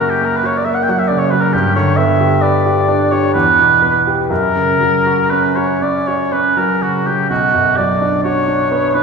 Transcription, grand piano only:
0.00 1.49 F#2 soft
0.00 1.10 C#3 soft
0.00 0.89 F#3 soft
0.00 0.12 A#3 soft
0.00 0.43 F#4 soft
0.21 0.57 A#3 soft
0.43 0.79 F#4 soft
0.66 1.01 A#3 soft
0.89 1.23 F#3 soft
1.10 1.45 C#3 soft
1.33 1.54 F#3 soft
1.54 3.31 G2 soft
1.76 2.11 D3 soft
1.98 2.34 B3 soft
2.20 2.56 G4 soft
2.43 2.79 B4 soft
2.66 3.02 G4 soft
2.88 3.25 D4 soft
3.12 3.35 G4 soft
3.35 4.28 E2 soft
3.59 3.97 B2 soft
3.82 4.21 B3 soft
4.07 4.31 G4 soft
4.30 7.26 F#2 soft
4.55 4.95 C#3 soft
4.81 5.21 F#3 soft
5.06 5.46 F#4 soft
5.32 5.72 C#4 soft
5.57 5.97 F#4 soft
5.82 6.22 C#4 soft
6.08 6.47 F#4 soft
6.32 6.72 C#4 soft
6.57 6.96 F#3 soft
6.82 7.21 C#3 soft
7.07 7.31 F#3 soft
7.30 9.03 B1 soft
7.54 7.92 F#2 soft
7.79 8.16 F#3 soft
8.01 8.39 D4 soft
8.25 8.62 F#4 soft
8.48 8.85 D4 soft
8.72 9.03 B3 soft
8.95 9.03 D4 soft

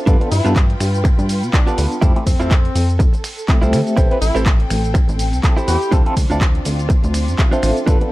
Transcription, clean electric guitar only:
0.06 0.20 D4 loud
0.06 0.21 F4 loud
0.06 0.21 G4 loud
0.06 0.21 B4 loud
0.31 muted clean electric guitar stroke soft
0.45 0.55 D4 medium
0.45 0.56 F4 medium
0.45 0.56 G4 medium
0.45 0.56 B4 loud
0.69 muted clean electric guitar stroke soft
1.04 muted clean electric guitar stroke loud
1.18 muted clean electric guitar stroke soft
1.67 1.84 D4 loud
1.67 1.85 F4 medium
1.67 1.85 G4 medium
1.67 1.85 B4 loud
2.01 2.16 E4 loud
2.01 2.16 F4 loud
2.01 2.16 A4 loud
2.01 2.17 C5 loud
2.26 muted clean electric guitar stroke soft
2.40 2.51 E4 loud
2.40 2.51 F4 medium
2.40 2.51 A4 medium
2.40 2.51 C5 loud
2.64 muted clean electric guitar stroke soft
2.99 muted clean electric guitar stroke loud
3.13 muted clean electric guitar stroke soft
3.62 3.79 E4 loud
3.62 3.80 F4 medium
3.62 3.80 A4 medium
3.62 3.80 C5 loud
3.97 4.11 E4 loud
3.97 4.11 G4 loud
3.97 4.11 A4 loud
3.97 4.12 C5 loud
4.21 muted clean electric guitar stroke soft
4.35 4.46 E4 medium
4.35 4.46 G4 medium
4.35 4.46 A4 medium
4.35 4.47 C5 loud
4.59 muted clean electric guitar stroke soft
4.94 muted clean electric guitar stroke loud
5.08 muted clean electric guitar stroke soft
5.57 5.74 E4 loud
5.57 5.75 G4 medium
5.57 5.75 A4 medium
5.57 5.75 C5 loud
5.91 6.06 D4 loud
5.91 6.06 F4 loud
5.91 6.06 A4 loud
5.91 6.07 C5 loud
6.16 muted clean electric guitar stroke soft
6.30 6.41 D4 medium
6.30 6.41 F4 medium
6.30 6.41 A4 medium
6.30 6.42 D5 loud
6.54 muted clean electric guitar stroke soft
6.89 muted clean electric guitar stroke loud
7.03 muted clean electric guitar stroke soft
7.51 7.69 D4 loud
7.51 7.70 F4 medium
7.51 7.70 A4 medium
7.51 7.70 C5 loud
7.86 8.01 D4 loud
7.86 8.01 F4 loud
7.86 8.01 G4 loud
7.86 8.02 B4 loud

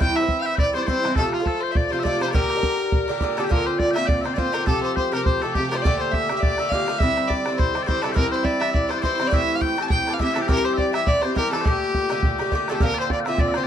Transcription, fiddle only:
0.00 0.17 G5 loud
0.16 0.40 E5 loud
0.40 0.47 F5 medium
0.45 0.57 E5 loud
0.58 0.73 D5 loud
0.75 0.87 C5 medium
0.88 1.15 C5 loud
1.16 1.32 A4 loud
1.33 1.47 F4 medium
1.45 1.62 A4 loud
1.60 1.73 C5 medium
1.71 1.86 D5 medium
1.71 1.76 E5 medium
1.86 2.05 C5 medium
1.86 1.92 D5 medium
2.03 2.20 D5 loud
2.22 2.32 C5 loud
2.32 3.17 A#4 loud
3.37 3.45 A4 medium
3.44 3.49 G4 medium
3.50 3.68 A#4 loud
3.66 3.78 C5 medium
3.79 3.93 D5 medium
3.94 4.08 E5 loud
4.07 4.26 D5 medium
4.24 4.33 C5 medium
4.34 4.39 D5 medium
4.38 4.55 C5 medium
4.53 4.66 A#4 medium
4.67 4.82 A4 loud
4.83 4.95 C5 medium
4.96 5.12 C5 medium
5.13 5.24 A#4 loud
5.24 5.43 C5 medium
5.42 5.54 A4 medium
5.54 5.69 G4 loud
5.70 5.77 A#4 medium
5.75 5.83 C5 medium
5.82 5.98 D5 loud
5.99 6.13 C5 medium
6.11 6.35 E5 medium
6.36 6.42 E5 medium
6.40 6.71 D5 loud
6.69 7.00 F5 loud
6.99 7.29 E5 loud
7.28 7.56 D5 medium
7.56 7.85 C5 medium
7.86 8.03 C5 loud
8.02 8.10 A4 medium
8.09 8.15 G4 medium
8.15 8.31 A#4 loud
8.31 8.41 C5 medium
8.43 8.61 D5 medium
8.43 8.46 E5 medium
8.60 8.74 E5 loud
8.73 8.86 D5 medium
8.86 9.02 C5 loud
8.86 8.91 D5 medium
9.03 9.29 C5 loud
9.27 9.35 D5 medium
9.34 9.57 E5 loud
9.55 9.63 F5 loud
9.61 9.84 G5 loud
9.82 9.89 A5 medium
9.90 10.15 G5 loud
10.13 10.20 F5 medium
10.21 10.38 E5 loud
10.36 10.42 A4 medium
10.42 10.48 G4 medium
10.49 10.66 A#4 loud
10.65 10.76 C5 loud
10.76 10.79 C5 medium
10.76 10.92 D5 medium
10.93 11.04 E5 loud
11.04 11.23 D5 loud
11.04 11.08 E5 medium
11.22 11.35 C5 medium
11.36 11.51 A#4 loud
11.52 11.66 A4 medium
11.65 12.52 G4 loud
12.71 12.80 A4 medium
12.78 12.85 G4 medium
12.83 12.98 A#4 loud
12.99 13.10 C5 medium
13.12 13.19 D5 medium
13.29 13.42 E5 medium
13.41 13.58 D5 medium
13.57 13.66 C5 loud

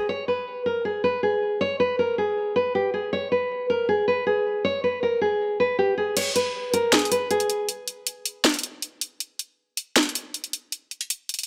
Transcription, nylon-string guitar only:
0.09 0.25 C#5 loud
0.28 0.64 B4 medium
0.66 0.82 A#4 medium
0.85 1.01 G#4 medium
1.04 1.20 B4 medium
1.23 1.59 G#4 medium
1.61 1.77 C#5 loud
1.80 1.96 B4 medium
1.99 2.15 A#4 medium
2.18 2.54 G#4 medium
2.56 2.72 B4 medium
2.75 2.91 G4 medium
2.94 3.10 G#4 medium
3.13 3.29 C#5 medium
3.32 3.67 B4 medium
3.70 3.86 A#4 medium
3.89 4.05 G#4 medium
4.08 4.24 B4 medium
4.27 4.62 G#4 medium
4.65 4.81 C#5 medium
4.84 5.00 B4 medium
5.03 5.19 A#4 medium
5.21 5.57 G#4 medium
5.60 5.76 B4 medium
5.79 5.95 G4 medium
5.98 6.14 G#4 medium
6.17 6.33 C#5 loud
6.36 6.71 B4 medium
6.74 6.90 A#4 medium
6.92 7.09 G#4 medium
7.11 7.28 B4 medium
7.31 7.66 G#4 medium

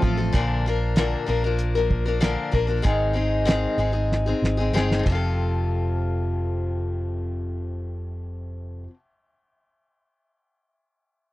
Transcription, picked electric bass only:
0.03 0.29 A1 medium
0.34 1.14 A#1 medium
1.28 2.35 A#1 medium
2.53 2.80 A#1 medium
2.85 3.66 G#1 medium
3.78 4.32 G#1 medium
4.42 4.71 G#1 medium
4.73 5.02 G1 medium
5.06 8.86 F1 medium

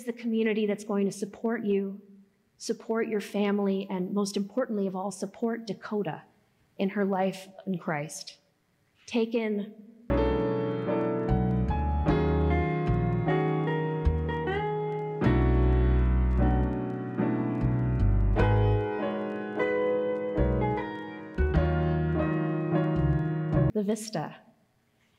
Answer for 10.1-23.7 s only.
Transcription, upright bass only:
10.10 10.28 B1 loud
11.29 11.61 B1 medium
11.68 12.01 D2 medium
12.08 12.59 D#2 loud
12.87 13.19 A#1 loud
14.05 14.56 D#2 medium
15.24 16.60 B1 loud
17.61 17.93 B1 medium
17.99 18.32 G1 medium
18.39 18.72 G#1 loud
20.37 20.70 B1 medium
21.38 21.52 D2 medium
21.55 22.21 D#2 loud
22.96 23.10 C#2 medium
23.52 23.70 C2 medium

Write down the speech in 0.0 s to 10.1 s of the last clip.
the community that's going to support you, support your family, and most importantly of all, support Dakota in her life in Christ. Take in